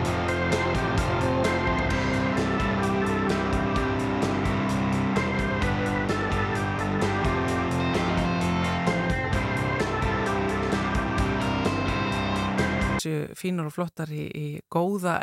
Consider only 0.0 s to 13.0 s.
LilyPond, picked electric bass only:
\new Staff \with { instrumentName = "Picked electric bass" } { \clef bass \time 4/4 \key c \major \tempo 4 = 129 f,,4 f,,8 a,,8 f,,8 f,,8 f,,8 d,,8 | c,,8 c,,8 c,,8 c,,8 c,,8 c,,8 c,,4 | c,,8 c,,8 g,,4 c,,4 e,,8 c,,8 | g,,8 g,,8 g,,8 g,,8 g,,8 g,,8 g,,8 f,,8 |
f,,8 f,,8 c,,4 f,,4 a,,8 f,,8 | c,,8 c,,8 c,,8 c,,8 c,,8 c,,8 c,,4 | c,,8 c,,8 g,,4 c,,4 e,,8 c,,8 | }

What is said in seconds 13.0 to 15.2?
séu fínur og flottar í, í góða